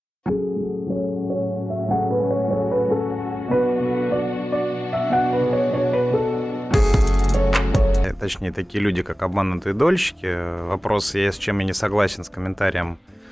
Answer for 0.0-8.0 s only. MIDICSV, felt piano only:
0, 0, Header, 1, 2, 480
1, 0, Start_track
1, 0, Key_signature, 3, "minor"
1, 0, Tempo, 402685
1, 352, Time_signature, 4, 2, 24, 8
1, 9588, End_track
2, 0, Start_track
2, 0, Title_t, "Felt piano"
2, 0, Program_c, 0, 0
2, 350, Note_on_c, 0, 68, 109
2, 1028, Note_off_c, 0, 68, 0
2, 1075, Note_on_c, 0, 73, 81
2, 1292, Note_off_c, 0, 73, 0
2, 1549, Note_on_c, 0, 73, 77
2, 2001, Note_off_c, 0, 73, 0
2, 2025, Note_on_c, 0, 76, 68
2, 2247, Note_off_c, 0, 76, 0
2, 2273, Note_on_c, 0, 78, 96
2, 2491, Note_off_c, 0, 78, 0
2, 2509, Note_on_c, 0, 71, 84
2, 2730, Note_off_c, 0, 71, 0
2, 2749, Note_on_c, 0, 73, 77
2, 2969, Note_off_c, 0, 73, 0
2, 2987, Note_on_c, 0, 73, 78
2, 3208, Note_off_c, 0, 73, 0
2, 3235, Note_on_c, 0, 71, 90
2, 3453, Note_off_c, 0, 71, 0
2, 3475, Note_on_c, 0, 69, 75
2, 4150, Note_off_c, 0, 69, 0
2, 4188, Note_on_c, 0, 71, 116
2, 4867, Note_off_c, 0, 71, 0
2, 4908, Note_on_c, 0, 74, 78
2, 5129, Note_off_c, 0, 74, 0
2, 5392, Note_on_c, 0, 74, 79
2, 5843, Note_off_c, 0, 74, 0
2, 5874, Note_on_c, 0, 76, 75
2, 6092, Note_off_c, 0, 76, 0
2, 6110, Note_on_c, 0, 78, 92
2, 6330, Note_off_c, 0, 78, 0
2, 6352, Note_on_c, 0, 71, 86
2, 6571, Note_off_c, 0, 71, 0
2, 6590, Note_on_c, 0, 73, 79
2, 6810, Note_off_c, 0, 73, 0
2, 6834, Note_on_c, 0, 73, 80
2, 7052, Note_off_c, 0, 73, 0
2, 7071, Note_on_c, 0, 71, 93
2, 7290, Note_off_c, 0, 71, 0
2, 7314, Note_on_c, 0, 69, 75
2, 7990, Note_off_c, 0, 69, 0
2, 8029, Note_on_c, 0, 68, 110
2, 8707, Note_off_c, 0, 68, 0
2, 8754, Note_on_c, 0, 73, 88
2, 8972, Note_off_c, 0, 73, 0
2, 9229, Note_on_c, 0, 73, 84
2, 9588, Note_off_c, 0, 73, 0
2, 9588, End_track
0, 0, End_of_file